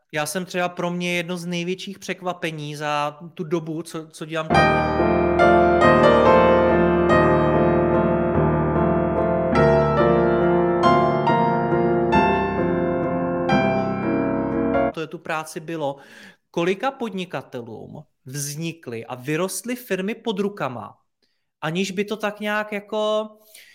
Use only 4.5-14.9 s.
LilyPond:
<<
  \new Staff \with { instrumentName = "Grand piano" } { \time 12/8 \key bes \lydian \tempo 4. = 47 <ees'' g''>4 <d'' f''>8 <c'' ees''>16 <bes' d''>16 <a' c''>4 <c'' ees''>2~ <c'' ees''>8 r8 | <bes' e''>8 <bes' d''>4 <f'' c'''>8 <f'' bes''>4 <f'' a''>4. <e'' g''>4~ <e'' g''>16 <des'' f''>16 | }
  \new Staff \with { instrumentName = "Grand piano" } { \time 12/8 \key bes \lydian <ees,, ees,>8 <f a f'>8 <f a f'>8 <ees,, ees,>8 <f a f'>8 <f a f'>8 <ees,, ees,>8 <f a f'>8 <f a f'>8 <ees,, ees,>8 <f a f'>8 <f a f'>8 | <d,, d,>8 <f bes f'>8 <f bes f'>8 <d,, d,>8 <f bes f'>8 <f bes f'>8 <c,, c,>8 <f c' f'>8 <f c' f'>8 <c,, c,>8 <bes des' e'>8 <bes des' e'>8 | }
>>